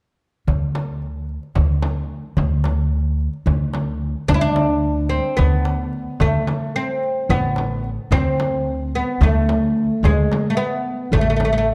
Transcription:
0.47 upright bass D2, darbuka dum, frame drum
0.75 darbuka tek, frame drum
1.02 darbuka ka
1.29 darbuka ka
1.43 darbuka ka
1.55 upright bass D2, frame drum, darbuka dum
1.82 darbuka tek, frame drum
2.37 upright bass D2, darbuka dum, frame drum
2.64 darbuka tek, frame drum
2.92 darbuka ka
3.21 darbuka ka
3.34 darbuka ka
3.46 upright bass D2, darbuka dum, frame drum
3.74 darbuka tek, frame drum
4.28 upright bass D2, oud D4, darbuka dum, frame drum
4.34 oud E4
4.41 oud D4
4.56 darbuka tek, frame drum
5.09 oud C4
5.37 upright bass D2, oud B3, darbuka dum, frame drum
5.65 darbuka tek
5.93 darbuka ka
6.20 upright bass D2, oud A3, frame drum, darbuka dum
6.47 darbuka tek, frame drum
6.76 oud C4
7.03 darbuka ka
7.29 upright bass A1, oud B3, darbuka dum, frame drum
7.56 darbuka tek, frame drum
7.84 darbuka ka
8.11 upright bass D2, oud C4, frame drum, darbuka dum
8.40 darbuka tek, frame drum
8.95 oud B3
9.21 upright bass D2, oud A3, darbuka dum, frame drum
9.49 darbuka tek, frame drum
9.78 darbuka ka
10.03 upright bass D2, oud G#3, frame drum, darbuka dum
10.32 darbuka tek, frame drum
10.50 oud A3
10.57 oud B3
11.12 upright bass A1, oud A3, darbuka dum, frame drum
11.21 oud A3
11.30 oud A3
11.36 oud A3, frame drum
11.40 darbuka tek
11.45 oud A3
11.53 oud A3
11.58 oud A3
11.68 darbuka ka

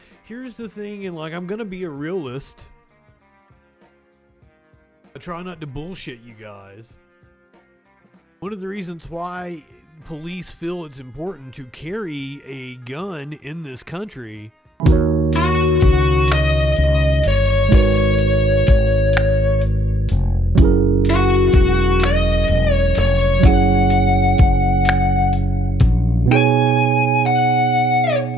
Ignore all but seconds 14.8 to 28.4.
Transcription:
14.83 tine electric piano D#3 D#4, kick, closed hi-hat
14.87 fretless electric bass D#2, tine electric piano F#4 A#4
14.92 tine electric piano C#5
15.33 lead electric guitar F#4, closed hi-hat
15.81 fretless electric bass C#2, kick, closed hi-hat
16.28 finger snap, closed hi-hat
16.33 lead electric guitar D#5
16.76 fretless electric bass C#2, closed hi-hat
17.24 fretless electric bass G1, closed hi-hat
17.28 lead electric guitar C#5
17.69 fretless electric bass G#1, tine electric piano G#3 D#4 F#4, kick, closed hi-hat
17.75 tine electric piano A#4 B4 C#5, lead electric guitar C#5
18.19 closed hi-hat
18.67 fretless electric bass G#1, kick, closed hi-hat
19.13 finger snap, closed hi-hat
19.61 closed hi-hat
20.09 fretless electric bass F1, closed hi-hat
20.55 fretless electric bass F#1, tine electric piano F#3 C#4, kick, closed hi-hat
20.60 tine electric piano E4 G#4
20.64 tine electric piano A#4
21.05 closed hi-hat
21.10 lead electric guitar F#4
21.53 fretless electric bass E1, kick, closed hi-hat
22.00 finger snap, closed hi-hat
22.05 lead electric guitar D#5
22.48 fretless electric bass E1, closed hi-hat
22.73 lead electric guitar C#5
22.95 fretless electric bass F1, lead electric guitar C#5, closed hi-hat
23.40 fretless electric bass F#1, tine electric piano F#3 C#4, kick, closed hi-hat
23.45 tine electric piano E4 G#4, lead electric guitar F#5
23.50 tine electric piano C#5
23.90 closed hi-hat
24.38 fretless electric bass F#1, kick, closed hi-hat
24.85 finger snap, closed hi-hat
25.33 closed hi-hat
25.80 fretless electric bass A#1, kick, closed hi-hat
26.26 tine electric piano B2 B3
26.30 tine electric piano D#4 G#4, lead electric guitar G#5
26.35 tine electric piano C#5
27.26 lead electric guitar F#5

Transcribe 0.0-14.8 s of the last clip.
here's the thing, and like I'm gonna be a realist. I try not to bullshit you guys. One of the reasons why police feel it's important to carry a gun in this country